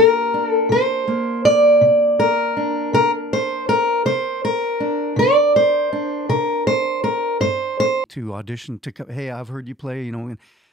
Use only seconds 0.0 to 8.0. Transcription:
0, 0, Header, 1, 2, 480
1, 0, Start_track
1, 0, Tempo, 746269
1, 1887, Time_signature, 12, 3, 24, 8
1, 5171, End_track
2, 0, Start_track
2, 0, Title_t, "Steel-string acoustic guitar"
2, 0, Program_c, 0, 25
2, 0, Note_on_c, 0, 48, 70
2, 0, Note_on_c, 0, 58, 51
2, 0, Note_on_c, 0, 62, 50
2, 0, Note_on_c, 0, 70, 104
2, 161, Note_off_c, 0, 48, 0
2, 216, Note_off_c, 0, 62, 0
2, 218, Note_on_c, 0, 62, 45
2, 310, Note_off_c, 0, 70, 0
2, 310, Note_on_c, 0, 69, 104
2, 445, Note_on_c, 0, 48, 68
2, 455, Note_off_c, 0, 69, 0
2, 463, Note_on_c, 0, 72, 100
2, 689, Note_off_c, 0, 58, 0
2, 692, Note_on_c, 0, 58, 42
2, 878, Note_off_c, 0, 48, 0
2, 931, Note_off_c, 0, 72, 0
2, 934, Note_on_c, 0, 74, 99
2, 1166, Note_on_c, 0, 48, 74
2, 1410, Note_off_c, 0, 74, 0
2, 1412, Note_on_c, 0, 70, 94
2, 1598, Note_off_c, 0, 48, 0
2, 1649, Note_off_c, 0, 62, 0
2, 1651, Note_on_c, 0, 62, 46
2, 1886, Note_off_c, 0, 70, 0
2, 1886, Note_on_c, 0, 48, 75
2, 1894, Note_on_c, 0, 70, 107
2, 1997, Note_off_c, 0, 70, 0
2, 2142, Note_on_c, 0, 72, 110
2, 2318, Note_off_c, 0, 48, 0
2, 2370, Note_off_c, 0, 72, 0
2, 2373, Note_on_c, 0, 70, 100
2, 2608, Note_off_c, 0, 70, 0
2, 2608, Note_on_c, 0, 48, 65
2, 2610, Note_on_c, 0, 72, 97
2, 2849, Note_off_c, 0, 72, 0
2, 2860, Note_on_c, 0, 70, 97
2, 3039, Note_off_c, 0, 48, 0
2, 3087, Note_off_c, 0, 62, 0
2, 3089, Note_on_c, 0, 62, 46
2, 3320, Note_on_c, 0, 48, 75
2, 3334, Note_off_c, 0, 70, 0
2, 3339, Note_on_c, 0, 74, 103
2, 3573, Note_off_c, 0, 74, 0
2, 3577, Note_on_c, 0, 72, 100
2, 3756, Note_off_c, 0, 48, 0
2, 3809, Note_off_c, 0, 62, 0
2, 3811, Note_on_c, 0, 62, 47
2, 4046, Note_off_c, 0, 72, 0
2, 4047, Note_on_c, 0, 48, 78
2, 4049, Note_on_c, 0, 70, 90
2, 4288, Note_off_c, 0, 70, 0
2, 4290, Note_on_c, 0, 72, 100
2, 4481, Note_off_c, 0, 48, 0
2, 4524, Note_off_c, 0, 72, 0
2, 4526, Note_on_c, 0, 70, 84
2, 4763, Note_off_c, 0, 70, 0
2, 4763, Note_on_c, 0, 43, 71
2, 4765, Note_on_c, 0, 72, 99
2, 4783, Note_off_c, 0, 58, 0
2, 5007, Note_off_c, 0, 72, 0
2, 5017, Note_on_c, 0, 72, 108
2, 5171, Note_off_c, 0, 43, 0
2, 5171, Note_off_c, 0, 62, 0
2, 5171, Note_off_c, 0, 72, 0
2, 5171, End_track
0, 0, End_of_file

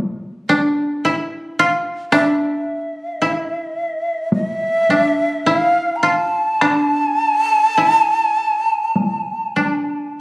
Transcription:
0, 0, Header, 1, 4, 480
1, 0, Start_track
1, 0, Tempo, 1094891
1, 934, Time_signature, 4, 2, 24, 8
1, 1899, Tempo, 1151631
1, 3339, Tempo, 1178782
1, 3819, Tempo, 1244813
1, 4296, End_track
2, 0, Start_track
2, 0, Title_t, "Shakuhachi"
2, 0, Program_c, 0, 77
2, 932, Note_on_c, 0, 76, 77
2, 1881, Note_off_c, 0, 76, 0
2, 1902, Note_on_c, 0, 76, 84
2, 2373, Note_on_c, 0, 77, 75
2, 2379, Note_off_c, 0, 76, 0
2, 2578, Note_on_c, 0, 82, 58
2, 2584, Note_off_c, 0, 77, 0
2, 2614, Note_on_c, 0, 81, 94
2, 2620, Note_off_c, 0, 82, 0
2, 4296, Note_off_c, 0, 81, 0
2, 4296, End_track
3, 0, Start_track
3, 0, Title_t, "Koto"
3, 0, Program_c, 1, 107
3, 0, Note_on_c, 1, 62, 67
3, 0, Note_on_c, 1, 64, 68
3, 48, Note_off_c, 1, 62, 0
3, 216, Note_on_c, 1, 62, 70
3, 458, Note_off_c, 1, 64, 0
3, 459, Note_on_c, 1, 64, 64
3, 698, Note_on_c, 1, 65, 75
3, 725, Note_off_c, 1, 64, 0
3, 928, Note_off_c, 1, 62, 0
3, 930, Note_on_c, 1, 62, 81
3, 1410, Note_on_c, 1, 64, 66
3, 1436, Note_off_c, 1, 65, 0
3, 1989, Note_off_c, 1, 62, 0
3, 2136, Note_on_c, 1, 62, 56
3, 2369, Note_off_c, 1, 64, 0
3, 2371, Note_on_c, 1, 64, 66
3, 2606, Note_on_c, 1, 65, 57
3, 2631, Note_off_c, 1, 64, 0
3, 2849, Note_off_c, 1, 62, 0
3, 2851, Note_on_c, 1, 62, 62
3, 3334, Note_on_c, 1, 64, 60
3, 3359, Note_off_c, 1, 65, 0
3, 3848, Note_off_c, 1, 62, 0
3, 4049, Note_on_c, 1, 62, 47
3, 4233, Note_off_c, 1, 64, 0
3, 4296, Note_off_c, 1, 62, 0
3, 4296, End_track
4, 0, Start_track
4, 0, Title_t, "Taiko and cinematic ensemble drums"
4, 219, Note_on_c, 9, 48, 29
4, 263, Note_off_c, 9, 48, 0
4, 931, Note_on_c, 9, 37, 52
4, 975, Note_off_c, 9, 37, 0
4, 1894, Note_on_c, 9, 48, 51
4, 1936, Note_off_c, 9, 48, 0
4, 2133, Note_on_c, 9, 48, 33
4, 2175, Note_off_c, 9, 48, 0
4, 2850, Note_on_c, 9, 37, 63
4, 2892, Note_off_c, 9, 37, 0
4, 3815, Note_on_c, 9, 48, 53
4, 3854, Note_off_c, 9, 48, 0
4, 4052, Note_on_c, 9, 48, 35
4, 4091, Note_off_c, 9, 48, 0
4, 4296, End_track
0, 0, End_of_file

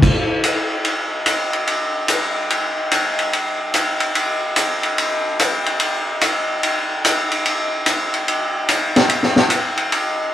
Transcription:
0, 0, Header, 1, 2, 480
1, 0, Start_track
1, 0, Tempo, 412088
1, 36, Time_signature, 4, 2, 24, 8
1, 12039, End_track
2, 0, Start_track
2, 0, Title_t, "Drums"
2, 29, Note_on_c, 9, 36, 69
2, 34, Note_on_c, 9, 49, 70
2, 145, Note_off_c, 9, 36, 0
2, 151, Note_off_c, 9, 49, 0
2, 507, Note_on_c, 9, 44, 65
2, 507, Note_on_c, 9, 51, 75
2, 624, Note_off_c, 9, 44, 0
2, 624, Note_off_c, 9, 51, 0
2, 986, Note_on_c, 9, 51, 60
2, 1102, Note_off_c, 9, 51, 0
2, 1466, Note_on_c, 9, 44, 56
2, 1466, Note_on_c, 9, 51, 72
2, 1582, Note_off_c, 9, 44, 0
2, 1582, Note_off_c, 9, 51, 0
2, 1783, Note_on_c, 9, 51, 43
2, 1900, Note_off_c, 9, 51, 0
2, 1950, Note_on_c, 9, 51, 58
2, 2067, Note_off_c, 9, 51, 0
2, 2424, Note_on_c, 9, 44, 64
2, 2424, Note_on_c, 9, 51, 69
2, 2541, Note_off_c, 9, 44, 0
2, 2541, Note_off_c, 9, 51, 0
2, 2917, Note_on_c, 9, 51, 59
2, 3033, Note_off_c, 9, 51, 0
2, 3395, Note_on_c, 9, 44, 51
2, 3395, Note_on_c, 9, 51, 71
2, 3511, Note_off_c, 9, 44, 0
2, 3511, Note_off_c, 9, 51, 0
2, 3712, Note_on_c, 9, 51, 44
2, 3828, Note_off_c, 9, 51, 0
2, 3882, Note_on_c, 9, 51, 54
2, 3998, Note_off_c, 9, 51, 0
2, 4353, Note_on_c, 9, 44, 62
2, 4353, Note_on_c, 9, 51, 68
2, 4469, Note_off_c, 9, 44, 0
2, 4469, Note_off_c, 9, 51, 0
2, 4662, Note_on_c, 9, 51, 49
2, 4778, Note_off_c, 9, 51, 0
2, 4836, Note_on_c, 9, 51, 65
2, 4952, Note_off_c, 9, 51, 0
2, 5311, Note_on_c, 9, 44, 60
2, 5311, Note_on_c, 9, 51, 73
2, 5428, Note_off_c, 9, 44, 0
2, 5428, Note_off_c, 9, 51, 0
2, 5627, Note_on_c, 9, 51, 43
2, 5744, Note_off_c, 9, 51, 0
2, 5801, Note_on_c, 9, 51, 63
2, 5918, Note_off_c, 9, 51, 0
2, 6283, Note_on_c, 9, 44, 59
2, 6283, Note_on_c, 9, 51, 79
2, 6400, Note_off_c, 9, 44, 0
2, 6400, Note_off_c, 9, 51, 0
2, 6596, Note_on_c, 9, 51, 45
2, 6713, Note_off_c, 9, 51, 0
2, 6752, Note_on_c, 9, 51, 62
2, 6868, Note_off_c, 9, 51, 0
2, 7238, Note_on_c, 9, 44, 56
2, 7238, Note_on_c, 9, 51, 68
2, 7354, Note_off_c, 9, 44, 0
2, 7354, Note_off_c, 9, 51, 0
2, 7723, Note_on_c, 9, 51, 64
2, 7840, Note_off_c, 9, 51, 0
2, 8207, Note_on_c, 9, 44, 61
2, 8207, Note_on_c, 9, 51, 76
2, 8324, Note_off_c, 9, 44, 0
2, 8324, Note_off_c, 9, 51, 0
2, 8521, Note_on_c, 9, 51, 48
2, 8638, Note_off_c, 9, 51, 0
2, 8685, Note_on_c, 9, 51, 59
2, 8801, Note_off_c, 9, 51, 0
2, 9155, Note_on_c, 9, 44, 63
2, 9155, Note_on_c, 9, 51, 69
2, 9272, Note_off_c, 9, 44, 0
2, 9272, Note_off_c, 9, 51, 0
2, 9478, Note_on_c, 9, 51, 41
2, 9594, Note_off_c, 9, 51, 0
2, 9645, Note_on_c, 9, 51, 62
2, 9761, Note_off_c, 9, 51, 0
2, 10116, Note_on_c, 9, 44, 60
2, 10116, Note_on_c, 9, 51, 77
2, 10233, Note_off_c, 9, 44, 0
2, 10233, Note_off_c, 9, 51, 0
2, 10438, Note_on_c, 9, 38, 42
2, 10438, Note_on_c, 9, 51, 49
2, 10555, Note_off_c, 9, 38, 0
2, 10555, Note_off_c, 9, 51, 0
2, 10594, Note_on_c, 9, 51, 64
2, 10711, Note_off_c, 9, 51, 0
2, 10748, Note_on_c, 9, 38, 29
2, 10865, Note_off_c, 9, 38, 0
2, 10904, Note_on_c, 9, 38, 43
2, 11020, Note_off_c, 9, 38, 0
2, 11064, Note_on_c, 9, 44, 62
2, 11064, Note_on_c, 9, 51, 67
2, 11181, Note_off_c, 9, 44, 0
2, 11181, Note_off_c, 9, 51, 0
2, 11385, Note_on_c, 9, 51, 46
2, 11502, Note_off_c, 9, 51, 0
2, 11556, Note_on_c, 9, 51, 63
2, 11672, Note_off_c, 9, 51, 0
2, 12039, End_track
0, 0, End_of_file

